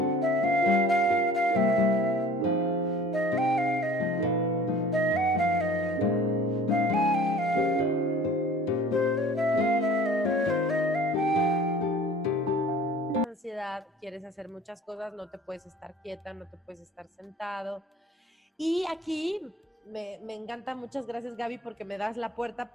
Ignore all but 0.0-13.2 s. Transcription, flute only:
0.22 E5
0.44 F5
0.89 F5
1.35 F5
1.56 E5
3.13 D#5
3.38 G5
3.58 F5
3.83 D#5
4.93 D#5
5.16 F#5
5.38 F5
5.61 D#5
6.70 F5
6.94 G#5
7.14 G5
7.38 F5
8.92 C5
9.17 C#5
9.36 E5
9.61 F5
9.82 E5
10.06 D#5
10.26 C#5
10.50 C5
10.70 D#5
10.95 F5
11.16 G5

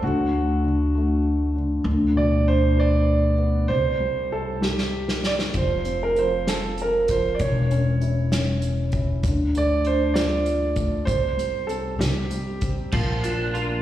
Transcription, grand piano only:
0.04 F#4
2.17 D5
2.48 C5
2.80 D5
3.68 C5
4.32 A4
4.62 G4
5.26 D5
5.57 C5
6.03 A#4
6.19 C5
6.49 A4
6.82 A#4
7.10 C5
7.35 D5
7.41 C#5
9.58 D5
9.87 C5
10.14 D5
11.05 C5
11.67 A4
11.99 G4

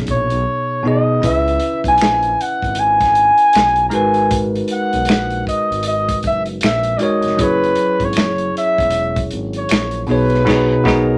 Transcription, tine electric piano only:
0.83 B2 B3 D#4 G#4
0.88 D#5
1.21 C#3 C#4 E4 B4
1.25 E5
3.90 G#3 D#4 F#4 A#4
3.95 B4
6.98 G#3 D#4 F#4 A#4
7.03 C#5
7.37 F#3 C#4 E4 G#4
7.42 C#5
10.07 B2 B3 D#4 G#4
10.11 C#5
10.45 B2 B3 D#4 G#4
10.84 B2 B3 D#4 G#4

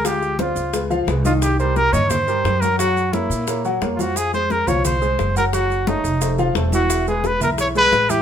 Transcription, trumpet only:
0.06 G4
0.40 F4
1.26 F4
1.43 G4
1.60 C5
1.77 A#4
1.93 C#5
2.10 C5
2.61 A#4
2.78 F#4
3.13 E4
3.96 F4
4.01 F#4
4.17 G#4
4.35 C5
4.52 A#4
4.68 C#5
4.86 C5
5.38 A#4
5.54 F#4
5.88 D#4
6.75 F#4
7.09 G#4
7.27 B4
7.43 A#4
7.61 C#5
7.77 B4
8.11 G4

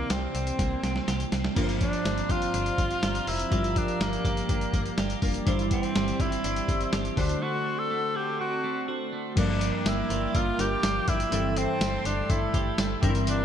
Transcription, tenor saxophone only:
Already playing: A#3
0.11 C4
1.82 D4
2.31 F4
3.29 E4
3.78 D4
4.02 A#3
5.72 C4
6.21 E4
7.19 D4
7.43 F#4
7.79 A4
8.16 G4
8.40 F#4
9.39 D4
9.88 E4
10.36 F4
10.61 G4
11.09 E4
11.58 C4
12.06 D4
12.31 E4
13.28 D4

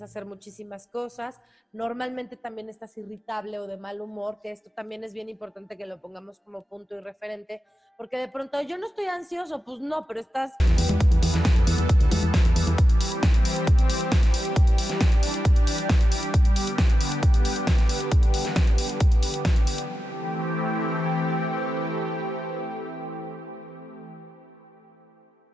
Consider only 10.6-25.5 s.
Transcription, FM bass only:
10.67 E2
10.78 E2
10.89 E2
11.11 E2
11.22 E2
11.34 E2
11.56 F2
11.67 E2
11.78 E2
12.00 D2
12.12 E2
12.23 E2
12.45 E2
12.56 E2
12.67 E2

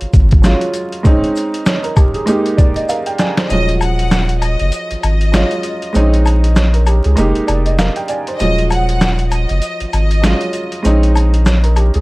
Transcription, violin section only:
3.51 D#5
3.82 F#5
4.41 D#5
5.02 D#5
8.39 D#5
8.72 F#5
9.31 D#5
9.91 D#5

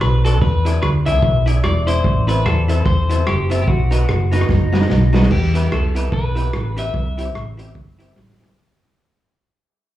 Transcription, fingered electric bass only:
0.02 B1
0.42 E2
0.83 D2
1.07 C2
1.23 B1
1.65 E1
2.05 A1
2.46 E2
2.86 E2
3.27 F#1
3.68 B1
4.09 F#1
4.49 F#1
4.91 B1
5.31 E2
5.72 C2
6.13 B1
6.54 A1
6.94 C2
7.36 A1
7.76 G1
8.17 A1
8.41 G1

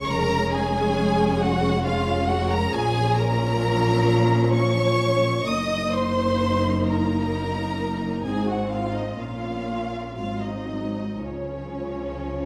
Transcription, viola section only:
0.10 G#3 C#4
1.84 G#3 C#4
2.73 F3 C#4
5.46 A#3 D#4
8.25 C4
9.20 A#3 C#4
10.18 F#3 C4
11.20 F3 C#4

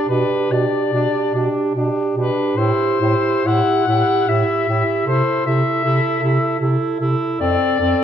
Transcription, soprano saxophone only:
0.09 B4
0.52 D5
2.15 B4
2.57 C5
3.47 F#5
4.29 E5
5.07 C5
5.46 E5
7.40 D5

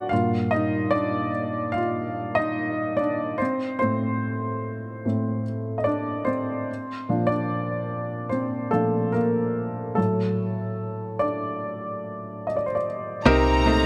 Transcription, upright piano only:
Already playing: D4 F#4 D5 F#5
0.09 G2 A#2 A#3 F4 F5
0.51 D#4 D#5
0.91 D5
0.95 D4
1.72 F4 F5
2.35 D#4 D#5
2.97 D4 D5
3.38 C5
3.42 C4
3.79 A2 A3 C4 C5
5.05 A2 A3 C4
5.78 D#5
5.84 D4 D5
6.25 C4 C5
7.09 A#2 F3 D4
7.27 D4 D5
8.29 C4 C5
8.71 A#2 F3 A3 D4 A4
9.12 A#3 A#4
9.95 A2 F#3 A3 A4
11.19 D4 D5
12.47 D#5
12.56 D5
12.66 C5
12.75 D5
13.25 C3 C4 D#4 G4 A#4
13.66 A3 C4 D#4 G4

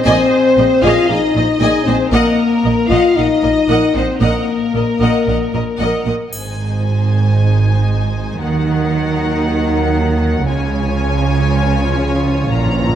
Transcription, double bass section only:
0.06 A#1
0.57 A#1
0.82 A#1
1.08 A#1
1.35 A#1
1.60 A#1
1.86 A#1
2.12 A#1
2.64 A#1
2.91 A#1
3.17 A#1
3.43 A#1
3.68 A#1
3.95 A#1
4.21 A#1
4.73 A#1
5.00 A#1
5.28 A#1
5.53 A#1
5.79 A#1
6.06 A#1
6.32 G#1
8.39 D#2
10.45 C#2
12.52 A#1

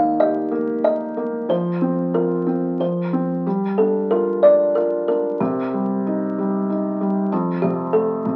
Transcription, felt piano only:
Already playing: D#3 A#3
0.20 G4
0.51 A#3
0.84 A#4
1.17 A#3
1.49 F3
1.82 C4
2.14 F4
2.47 C4
2.80 F3
3.13 C4
3.47 G3
3.80 D4
4.12 F4
4.44 D4
4.76 F4
5.08 D4
5.40 C3
5.74 G3
6.07 D#4
6.39 G3
6.70 D#4
7.01 G3
7.32 F2
7.64 C3
7.94 A3
8.26 C3

